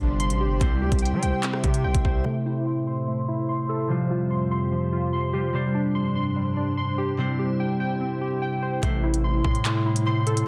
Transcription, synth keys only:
0, 0, Header, 1, 2, 480
1, 0, Start_track
1, 0, Key_signature, 0, "minor"
1, 0, Tempo, 410959
1, 712, Time_signature, 4, 2, 24, 8
1, 12236, End_track
2, 0, Start_track
2, 0, Title_t, "Synth keys"
2, 0, Program_c, 0, 88
2, 0, Note_on_c, 0, 55, 75
2, 0, Note_on_c, 0, 62, 82
2, 0, Note_on_c, 0, 84, 102
2, 218, Note_off_c, 0, 84, 0
2, 232, Note_on_c, 0, 84, 105
2, 471, Note_on_c, 0, 67, 86
2, 712, Note_off_c, 0, 55, 0
2, 712, Note_off_c, 0, 62, 0
2, 712, Note_off_c, 0, 67, 0
2, 712, Note_off_c, 0, 84, 0
2, 712, Note_on_c, 0, 60, 82
2, 952, Note_on_c, 0, 67, 80
2, 1194, Note_on_c, 0, 79, 80
2, 1417, Note_off_c, 0, 79, 0
2, 1431, Note_on_c, 0, 79, 101
2, 1658, Note_off_c, 0, 60, 0
2, 1672, Note_on_c, 0, 60, 76
2, 1898, Note_off_c, 0, 67, 0
2, 1912, Note_on_c, 0, 67, 85
2, 2138, Note_off_c, 0, 79, 0
2, 2152, Note_on_c, 0, 79, 96
2, 2393, Note_on_c, 0, 72, 86
2, 2631, Note_on_c, 0, 57, 88
2, 2632, Note_off_c, 0, 60, 0
2, 2632, Note_off_c, 0, 67, 0
2, 2632, Note_off_c, 0, 79, 0
2, 2633, Note_off_c, 0, 72, 0
2, 2871, Note_on_c, 0, 64, 73
2, 3114, Note_on_c, 0, 84, 76
2, 3338, Note_off_c, 0, 84, 0
2, 3352, Note_on_c, 0, 84, 97
2, 3578, Note_off_c, 0, 57, 0
2, 3592, Note_on_c, 0, 57, 66
2, 3819, Note_off_c, 0, 64, 0
2, 3833, Note_on_c, 0, 64, 75
2, 4061, Note_off_c, 0, 84, 0
2, 4075, Note_on_c, 0, 84, 104
2, 4311, Note_on_c, 0, 69, 84
2, 4549, Note_on_c, 0, 53, 91
2, 4552, Note_off_c, 0, 57, 0
2, 4552, Note_off_c, 0, 69, 0
2, 4553, Note_off_c, 0, 64, 0
2, 4554, Note_off_c, 0, 84, 0
2, 4794, Note_on_c, 0, 65, 79
2, 5029, Note_on_c, 0, 84, 78
2, 5258, Note_off_c, 0, 84, 0
2, 5272, Note_on_c, 0, 84, 92
2, 5500, Note_off_c, 0, 53, 0
2, 5514, Note_on_c, 0, 53, 71
2, 5738, Note_off_c, 0, 65, 0
2, 5752, Note_on_c, 0, 65, 73
2, 5976, Note_off_c, 0, 84, 0
2, 5990, Note_on_c, 0, 84, 103
2, 6228, Note_on_c, 0, 67, 78
2, 6470, Note_off_c, 0, 67, 0
2, 6471, Note_off_c, 0, 84, 0
2, 6472, Note_off_c, 0, 65, 0
2, 6472, Note_on_c, 0, 55, 87
2, 6473, Note_off_c, 0, 53, 0
2, 6711, Note_on_c, 0, 62, 78
2, 6949, Note_on_c, 0, 84, 84
2, 7174, Note_off_c, 0, 84, 0
2, 7188, Note_on_c, 0, 84, 91
2, 7417, Note_off_c, 0, 55, 0
2, 7431, Note_on_c, 0, 55, 72
2, 7657, Note_off_c, 0, 62, 0
2, 7671, Note_on_c, 0, 62, 77
2, 7898, Note_off_c, 0, 84, 0
2, 7912, Note_on_c, 0, 84, 95
2, 8152, Note_on_c, 0, 67, 84
2, 8391, Note_off_c, 0, 55, 0
2, 8392, Note_off_c, 0, 62, 0
2, 8392, Note_off_c, 0, 67, 0
2, 8392, Note_off_c, 0, 84, 0
2, 8392, Note_on_c, 0, 60, 79
2, 8632, Note_on_c, 0, 67, 73
2, 8874, Note_on_c, 0, 79, 81
2, 9097, Note_off_c, 0, 79, 0
2, 9111, Note_on_c, 0, 79, 92
2, 9338, Note_off_c, 0, 60, 0
2, 9352, Note_on_c, 0, 60, 73
2, 9579, Note_off_c, 0, 67, 0
2, 9593, Note_on_c, 0, 67, 78
2, 9819, Note_off_c, 0, 79, 0
2, 9833, Note_on_c, 0, 79, 91
2, 10073, Note_on_c, 0, 72, 80
2, 10310, Note_on_c, 0, 57, 86
2, 10312, Note_off_c, 0, 60, 0
2, 10312, Note_off_c, 0, 67, 0
2, 10312, Note_off_c, 0, 79, 0
2, 10313, Note_off_c, 0, 72, 0
2, 10550, Note_on_c, 0, 64, 78
2, 10793, Note_on_c, 0, 84, 81
2, 11018, Note_off_c, 0, 84, 0
2, 11032, Note_on_c, 0, 84, 102
2, 11258, Note_off_c, 0, 57, 0
2, 11272, Note_on_c, 0, 57, 72
2, 11499, Note_off_c, 0, 64, 0
2, 11513, Note_on_c, 0, 64, 77
2, 11741, Note_off_c, 0, 84, 0
2, 11755, Note_on_c, 0, 84, 107
2, 11992, Note_on_c, 0, 69, 85
2, 12232, Note_off_c, 0, 57, 0
2, 12232, Note_off_c, 0, 64, 0
2, 12232, Note_off_c, 0, 69, 0
2, 12234, Note_off_c, 0, 84, 0
2, 12236, End_track
0, 0, End_of_file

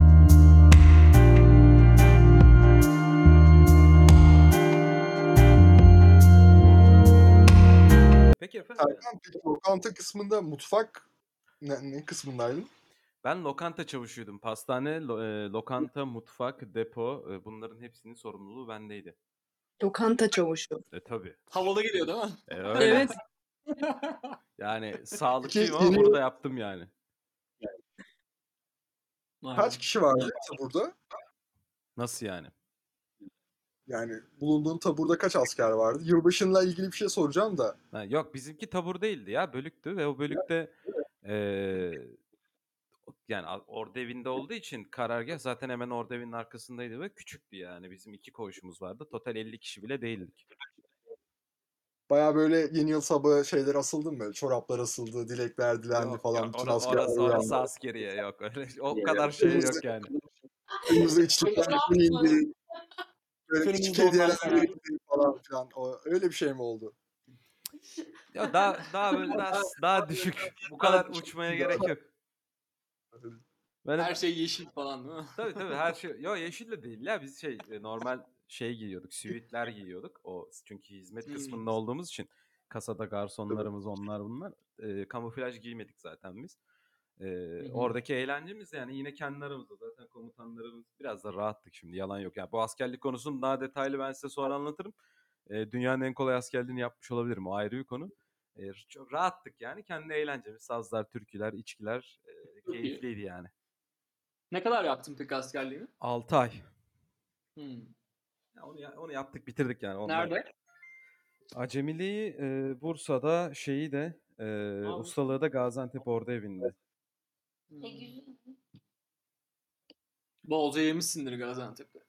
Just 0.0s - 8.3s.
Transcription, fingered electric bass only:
0, 0, Header, 1, 2, 480
1, 0, Start_track
1, 0, Tempo, 845070
1, 1366, Time_signature, 4, 2, 24, 8
1, 4733, End_track
2, 0, Start_track
2, 0, Title_t, "Fingered electric bass"
2, 0, Program_c, 0, 33
2, 0, Note_on_c, 0, 39, 96
2, 138, Note_off_c, 0, 39, 0
2, 167, Note_on_c, 0, 39, 95
2, 624, Note_off_c, 0, 39, 0
2, 647, Note_on_c, 0, 34, 81
2, 1584, Note_off_c, 0, 34, 0
2, 1847, Note_on_c, 0, 39, 95
2, 2058, Note_off_c, 0, 39, 0
2, 2088, Note_on_c, 0, 39, 95
2, 2544, Note_off_c, 0, 39, 0
2, 3047, Note_on_c, 0, 34, 80
2, 3153, Note_off_c, 0, 34, 0
2, 3168, Note_on_c, 0, 41, 99
2, 3744, Note_off_c, 0, 41, 0
2, 3766, Note_on_c, 0, 41, 94
2, 3978, Note_off_c, 0, 41, 0
2, 4006, Note_on_c, 0, 41, 99
2, 4463, Note_off_c, 0, 41, 0
2, 4489, Note_on_c, 0, 36, 80
2, 4733, Note_off_c, 0, 36, 0
2, 4733, End_track
0, 0, End_of_file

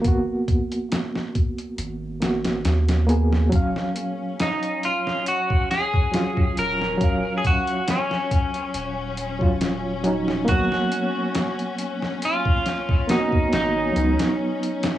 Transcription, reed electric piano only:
0, 0, Header, 1, 2, 480
1, 0, Start_track
1, 0, Key_signature, -6, "minor"
1, 0, Tempo, 869565
1, 25, Time_signature, 4, 2, 24, 8
1, 8270, End_track
2, 0, Start_track
2, 0, Title_t, "Reed electric piano"
2, 0, Program_c, 0, 4
2, 0, Control_c, 0, 64, 127
2, 0, Note_on_c, 0, 58, 82
2, 0, Note_on_c, 0, 59, 69
2, 0, Note_on_c, 0, 66, 88
2, 8, Note_off_c, 0, 58, 0
2, 8, Note_on_c, 0, 58, 73
2, 26, Note_off_c, 0, 59, 0
2, 26, Note_on_c, 0, 59, 71
2, 44, Note_off_c, 0, 66, 0
2, 44, Note_on_c, 0, 66, 81
2, 1194, Note_off_c, 0, 58, 0
2, 1203, Note_off_c, 0, 59, 0
2, 1212, Note_off_c, 0, 66, 0
2, 1215, Note_on_c, 0, 58, 62
2, 1223, Note_on_c, 0, 59, 60
2, 1231, Note_on_c, 0, 66, 78
2, 1673, Note_off_c, 0, 58, 0
2, 1677, Note_off_c, 0, 59, 0
2, 1681, Note_off_c, 0, 66, 0
2, 1695, Note_on_c, 0, 58, 80
2, 1703, Note_on_c, 0, 59, 76
2, 1711, Note_on_c, 0, 68, 90
2, 1913, Note_off_c, 0, 58, 0
2, 1917, Note_off_c, 0, 59, 0
2, 1921, Note_off_c, 0, 68, 0
2, 1929, Note_on_c, 0, 54, 92
2, 1945, Note_on_c, 0, 61, 83
2, 1953, Control_c, 0, 64, 0
2, 1963, Note_on_c, 0, 77, 99
2, 2040, Control_c, 0, 64, 127
2, 3350, Note_off_c, 0, 54, 0
2, 3358, Note_off_c, 0, 61, 0
2, 3367, Note_off_c, 0, 77, 0
2, 3376, Note_on_c, 0, 54, 79
2, 3384, Note_on_c, 0, 61, 72
2, 3395, Note_on_c, 0, 65, 86
2, 3833, Note_off_c, 0, 54, 0
2, 3838, Note_off_c, 0, 61, 0
2, 3843, Note_off_c, 0, 65, 0
2, 3849, Note_on_c, 0, 54, 77
2, 3867, Note_on_c, 0, 61, 71
2, 3884, Note_on_c, 0, 77, 84
2, 5154, Note_off_c, 0, 54, 0
2, 5163, Note_off_c, 0, 61, 0
2, 5172, Note_off_c, 0, 77, 0
2, 5182, Note_on_c, 0, 54, 76
2, 5189, Note_on_c, 0, 61, 71
2, 5201, Note_on_c, 0, 65, 85
2, 5513, Note_off_c, 0, 54, 0
2, 5516, Note_off_c, 0, 61, 0
2, 5522, Note_off_c, 0, 65, 0
2, 5541, Note_on_c, 0, 54, 82
2, 5550, Note_on_c, 0, 61, 76
2, 5559, Note_on_c, 0, 63, 93
2, 5756, Note_off_c, 0, 54, 0
2, 5761, Note_off_c, 0, 61, 0
2, 5765, Note_off_c, 0, 63, 0
2, 5767, Note_on_c, 0, 58, 94
2, 5785, Note_on_c, 0, 59, 84
2, 5791, Control_c, 0, 64, 0
2, 5804, Note_on_c, 0, 54, 101
2, 5899, Control_c, 0, 64, 127
2, 7189, Note_off_c, 0, 58, 0
2, 7198, Note_off_c, 0, 59, 0
2, 7208, Note_off_c, 0, 54, 0
2, 7216, Note_on_c, 0, 58, 83
2, 7225, Note_on_c, 0, 59, 78
2, 7235, Note_on_c, 0, 66, 87
2, 7674, Note_off_c, 0, 58, 0
2, 7678, Note_off_c, 0, 59, 0
2, 7683, Note_off_c, 0, 66, 0
2, 7686, Note_on_c, 0, 54, 78
2, 7707, Note_on_c, 0, 59, 73
2, 7713, Control_c, 0, 64, 0
2, 7722, Note_on_c, 0, 63, 87
2, 7799, Control_c, 0, 64, 127
2, 8270, Note_off_c, 0, 54, 0
2, 8270, Note_off_c, 0, 59, 0
2, 8270, Note_off_c, 0, 63, 0
2, 8270, End_track
0, 0, End_of_file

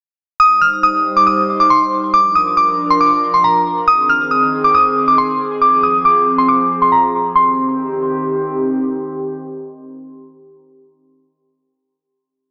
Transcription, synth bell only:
0, 0, Header, 1, 2, 480
1, 0, Start_track
1, 0, Key_signature, -3, "minor"
1, 0, Tempo, 434783
1, 440, Time_signature, 4, 2, 24, 8
1, 13810, End_track
2, 0, Start_track
2, 0, Title_t, "Synth bell"
2, 0, Program_c, 0, 98
2, 440, Note_on_c, 0, 87, 99
2, 667, Note_off_c, 0, 87, 0
2, 679, Note_on_c, 0, 89, 80
2, 906, Note_off_c, 0, 89, 0
2, 920, Note_on_c, 0, 87, 82
2, 1265, Note_off_c, 0, 87, 0
2, 1287, Note_on_c, 0, 86, 80
2, 1394, Note_off_c, 0, 86, 0
2, 1400, Note_on_c, 0, 87, 75
2, 1745, Note_off_c, 0, 87, 0
2, 1767, Note_on_c, 0, 86, 77
2, 1874, Note_off_c, 0, 86, 0
2, 1880, Note_on_c, 0, 84, 80
2, 2107, Note_off_c, 0, 84, 0
2, 2359, Note_on_c, 0, 86, 93
2, 2586, Note_off_c, 0, 86, 0
2, 2599, Note_on_c, 0, 87, 74
2, 2826, Note_off_c, 0, 87, 0
2, 2838, Note_on_c, 0, 86, 80
2, 3184, Note_off_c, 0, 86, 0
2, 3207, Note_on_c, 0, 84, 78
2, 3313, Note_off_c, 0, 84, 0
2, 3319, Note_on_c, 0, 86, 91
2, 3664, Note_off_c, 0, 86, 0
2, 3685, Note_on_c, 0, 84, 75
2, 3793, Note_off_c, 0, 84, 0
2, 3800, Note_on_c, 0, 82, 75
2, 4251, Note_off_c, 0, 82, 0
2, 4279, Note_on_c, 0, 87, 100
2, 4506, Note_off_c, 0, 87, 0
2, 4520, Note_on_c, 0, 89, 87
2, 4747, Note_off_c, 0, 89, 0
2, 4759, Note_on_c, 0, 87, 78
2, 5105, Note_off_c, 0, 87, 0
2, 5126, Note_on_c, 0, 86, 81
2, 5233, Note_off_c, 0, 86, 0
2, 5239, Note_on_c, 0, 87, 86
2, 5585, Note_off_c, 0, 87, 0
2, 5607, Note_on_c, 0, 86, 79
2, 5713, Note_off_c, 0, 86, 0
2, 5720, Note_on_c, 0, 84, 84
2, 5947, Note_off_c, 0, 84, 0
2, 6199, Note_on_c, 0, 86, 91
2, 6426, Note_off_c, 0, 86, 0
2, 6440, Note_on_c, 0, 87, 77
2, 6667, Note_off_c, 0, 87, 0
2, 6680, Note_on_c, 0, 86, 74
2, 7025, Note_off_c, 0, 86, 0
2, 7048, Note_on_c, 0, 84, 79
2, 7154, Note_off_c, 0, 84, 0
2, 7160, Note_on_c, 0, 86, 79
2, 7505, Note_off_c, 0, 86, 0
2, 7528, Note_on_c, 0, 84, 76
2, 7634, Note_off_c, 0, 84, 0
2, 7640, Note_on_c, 0, 82, 73
2, 8091, Note_off_c, 0, 82, 0
2, 8120, Note_on_c, 0, 84, 84
2, 9516, Note_off_c, 0, 84, 0
2, 13810, End_track
0, 0, End_of_file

